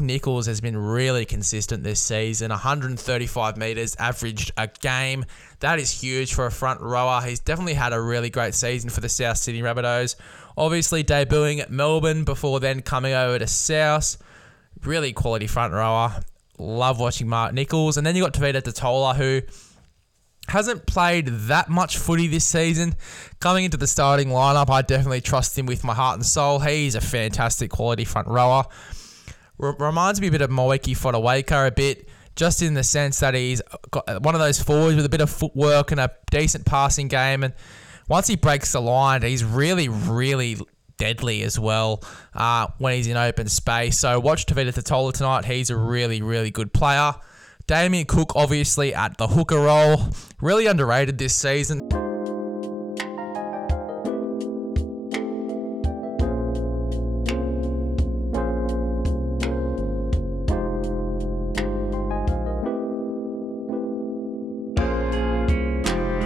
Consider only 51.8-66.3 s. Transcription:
Already playing: tine electric piano A#3 C#4 F4 G#4 D#5
51.91 tine electric piano G#3 D#4 F4 G4, kick, closed hi-hat
51.95 tine electric piano C5
52.26 closed hi-hat
52.63 closed hi-hat
52.97 tine electric piano G5 C6, finger snap, closed hi-hat
53.18 tine electric piano F5 A#5
53.35 tine electric piano D#5 G#5, closed hi-hat
53.53 tine electric piano D5 G5
53.69 tine electric piano C5 F5, kick, closed hi-hat
53.89 tine electric piano A#4 D#5
54.04 tine electric piano A3 C4 E4 G4 B4, closed hi-hat
54.40 closed hi-hat
54.76 kick, closed hi-hat
55.11 tine electric piano A3 C4 E4 G4, finger snap, closed hi-hat
55.16 tine electric piano A4
55.49 tine electric piano B4 E5, closed hi-hat
55.84 tine electric piano D5 G5, kick, closed hi-hat
56.03 tine electric piano B4 E5
56.19 analog synth bass A#1, tine electric piano A#3 C4 F4 G#4 C5, kick, closed hi-hat
56.26 tine electric piano C#4
56.55 closed hi-hat
56.91 closed hi-hat
57.26 analog synth bass C2, tine electric piano A#3 C4 F4, finger snap, closed hi-hat
57.30 tine electric piano G#4 C5
57.34 tine electric piano C#4
57.63 closed hi-hat
57.98 analog synth bass B1, kick, closed hi-hat
58.33 analog synth bass A#1, tine electric piano A#3 C#4 F4 G#4, closed hi-hat
58.38 tine electric piano C5
58.68 closed hi-hat
59.05 analog synth bass C2, kick, closed hi-hat
59.40 tine electric piano A#3 C#4 F4 G#4, finger snap, closed hi-hat
59.45 tine electric piano A#4
59.51 tine electric piano C5
59.77 analog synth bass G#1, closed hi-hat
60.13 analog synth bass F#1, kick, closed hi-hat
60.48 analog synth bass F1, tine electric piano G#3 D#4 F4 G4, kick, closed hi-hat
60.53 tine electric piano C5
60.83 closed hi-hat
61.20 closed hi-hat
61.55 analog synth bass G1, tine electric piano G#3 D#4 F4 G4, finger snap, closed hi-hat
61.59 tine electric piano C5
61.92 tine electric piano G5 C6, closed hi-hat
62.11 tine electric piano D#5 G#5
62.27 analog synth bass A#1, tine electric piano C5 F5, kick, closed hi-hat
62.46 tine electric piano A#4 D#5
62.63 tine electric piano A3 C4 E4 G4 B4
63.69 tine electric piano A3 C4 E4 G4
63.73 tine electric piano B4
64.77 analog synth bass A#1, horn section F3 C#4 F4, tine electric piano A#3 C#4 F4 G#4 C5, clean electric guitar A#3, kick, crash
65.12 clean electric guitar G#4, closed hi-hat
65.48 analog synth bass C2, clean electric guitar C#4, kick, closed hi-hat
65.83 analog synth bass F1, clean electric guitar F3, horn section G3 C4 D#4 G4, tine electric piano G#3 D#4 F4 G4 C5, clap, closed hi-hat
66.21 clean electric guitar G#3, closed hi-hat

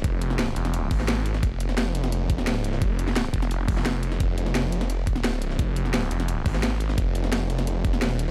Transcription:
0.04 detuned saw bass F1, kick, closed hi-hat
0.22 closed hi-hat
0.30 snare
0.39 snare, closed hi-hat
0.48 closed hi-hat
0.56 detuned saw bass F1, closed hi-hat
0.65 snare, closed hi-hat
0.74 closed hi-hat
0.91 detuned saw bass G#1, kick, closed hi-hat, open hi-hat
1.00 snare
1.08 snare, closed hi-hat
1.26 closed hi-hat
1.34 snare
1.43 detuned saw bass F1, kick, closed hi-hat
1.60 closed hi-hat
1.69 snare
1.78 snare, closed hi-hat
1.95 closed hi-hat
2.04 snare, closed hi-hat
2.12 closed hi-hat
2.30 kick, closed hi-hat
2.38 detuned saw bass D#1, snare
2.47 snare, closed hi-hat
2.56 closed hi-hat
2.64 detuned saw bass C#1, closed hi-hat
2.73 snare
2.82 detuned saw bass F1, kick, closed hi-hat
2.99 closed hi-hat
3.08 snare
3.16 snare, closed hi-hat
3.25 closed hi-hat
3.34 detuned saw bass F1, kick, closed hi-hat
3.42 snare, closed hi-hat
3.51 closed hi-hat
3.68 kick, closed hi-hat, open hi-hat
3.77 snare
3.86 snare, closed hi-hat
4.03 closed hi-hat
4.12 snare
4.20 detuned saw bass F1, kick, closed hi-hat
4.38 closed hi-hat
4.46 snare
4.55 snare, closed hi-hat
4.72 closed hi-hat
4.81 snare, closed hi-hat
4.90 closed hi-hat
5.07 kick, closed hi-hat
5.16 detuned saw bass D#1, snare
5.24 snare, closed hi-hat
5.33 closed hi-hat
5.41 detuned saw bass C#1, closed hi-hat
5.51 snare
5.59 detuned saw bass F1, kick, closed hi-hat
5.76 closed hi-hat
5.85 snare
5.94 snare, closed hi-hat
6.02 closed hi-hat
6.11 detuned saw bass F1, closed hi-hat
6.20 snare, closed hi-hat
6.28 closed hi-hat
6.46 detuned saw bass G#1, kick, closed hi-hat, open hi-hat
6.54 snare
6.63 snare, closed hi-hat
6.80 closed hi-hat
6.89 snare
6.98 detuned saw bass F1, kick, closed hi-hat
7.15 closed hi-hat
7.24 snare
7.33 snare, closed hi-hat
7.50 closed hi-hat
7.59 snare, closed hi-hat
7.67 closed hi-hat
7.85 kick, closed hi-hat
7.93 detuned saw bass E1, snare
8.02 snare, closed hi-hat
8.11 closed hi-hat
8.19 detuned saw bass D#1, closed hi-hat

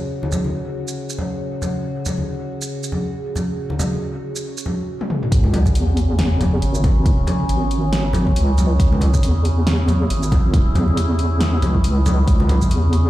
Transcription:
Already playing: synth drone C#3 F#4
0.23 high conga
0.32 low conga, shaker
0.45 high conga
0.88 shaker
1.10 shaker
1.18 low conga
1.62 low conga, shaker
2.06 low conga, shaker
2.18 high conga
2.62 shaker
2.83 shaker
2.92 low conga
3.36 low conga, shaker
3.70 high conga
3.79 low conga, shaker
3.92 high conga
4.36 shaker
4.57 shaker
4.66 low conga
5.01 high tom
5.10 mid tom
5.23 mid tom
5.32 wobble bass C#2, synth drone C#3 C#4, kick, closed hi-hat, sub drop
5.44 high conga
5.54 closed hi-hat, low conga
5.66 kick, high conga, shaker
5.75 wobble bass E2, closed hi-hat
5.97 closed hi-hat
6.19 snare, closed hi-hat
6.41 closed hi-hat, low conga
6.62 wobble bass G#1, closed hi-hat
6.75 shaker
6.84 kick, closed hi-hat, high conga, low conga
7.06 kick, closed hi-hat
7.27 closed hi-hat, low conga
7.40 high conga
7.49 wobble bass G#1, closed hi-hat
7.71 closed hi-hat
7.93 snare, closed hi-hat
8.13 closed hi-hat, low conga
8.27 kick
8.36 wobble bass C#2, closed hi-hat
8.58 closed hi-hat, low conga, shaker
8.80 wobble bass C#2, synth drone E4, kick, closed hi-hat
8.92 high conga
9.01 closed hi-hat, low conga
9.14 kick, high conga, shaker
9.23 wobble bass E2, closed hi-hat
9.45 closed hi-hat
9.67 snare, closed hi-hat
9.88 closed hi-hat, low conga
10.10 wobble bass G#1, closed hi-hat
10.23 shaker
10.31 kick, closed hi-hat, high conga, low conga
10.54 kick, closed hi-hat
10.75 wobble bass E2, closed hi-hat, low conga
10.88 high conga
10.97 closed hi-hat
11.19 closed hi-hat
11.41 snare, closed hi-hat
11.62 wobble bass C#2, closed hi-hat, low conga
11.75 kick
11.84 closed hi-hat
12.06 closed hi-hat, low conga, shaker
12.27 wobble bass C#2, synth drone C#4, kick, closed hi-hat
12.40 high conga
12.49 closed hi-hat, low conga
12.62 kick, high conga, shaker
12.71 wobble bass E2, closed hi-hat
12.93 closed hi-hat

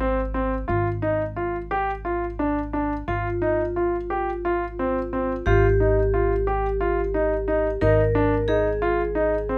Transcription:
Already playing: upright bass G#1
0.00 grand piano C4
0.34 grand piano C4
0.68 upright bass G#1, grand piano F4
1.02 grand piano D#4
1.36 grand piano F4
1.71 grand piano G4
2.05 grand piano F4
2.39 grand piano D4
2.73 grand piano D4
3.08 upright bass G#1, grand piano F4, vibraphone F4
3.42 grand piano D#4
3.76 grand piano F4
4.10 grand piano G4
4.45 grand piano F4
4.79 grand piano C4
5.13 grand piano C4
5.46 upright bass G#1, grand piano F4, vibraphone G4
5.80 grand piano D#4
6.14 grand piano F4
6.47 grand piano G4
6.81 grand piano F4
7.14 grand piano D#4
7.48 grand piano D#4
7.81 upright bass G#1, grand piano D#4, vibraphone A#4
8.15 grand piano D4
8.48 grand piano D#4, vibraphone G#4
8.82 grand piano F4
9.15 grand piano D#4
9.49 grand piano C4

